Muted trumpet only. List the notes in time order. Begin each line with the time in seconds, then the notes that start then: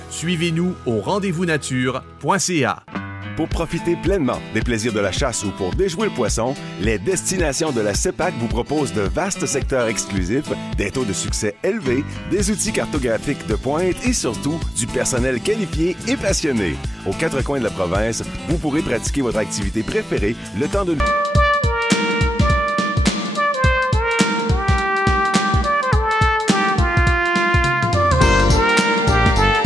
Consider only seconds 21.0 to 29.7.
Already playing: D5
21.35 D5
21.64 A#4
22.40 D5
23.36 D5
23.55 C5
23.93 A#4
24.50 G4
25.64 D5
25.82 C5
25.92 A4
26.49 G4
26.78 F4
27.95 D5
28.12 C5
28.51 A#4
29.08 G4
29.37 A4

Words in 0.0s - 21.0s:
Suivez-nous au rendez-vous-nature.ca. Pour profiter pleinement des plaisirs de la chasse ou pour déjouer le poisson, les destinations de la CEPAC vous proposent de vastes secteurs exclusifs, des taux de succès élevés, des outils cartographiques de pointe et surtout du personnel qualifié et passionné. Aux quatre coins de la province, vous pourrez pratiquer votre activité préférée le temps d'une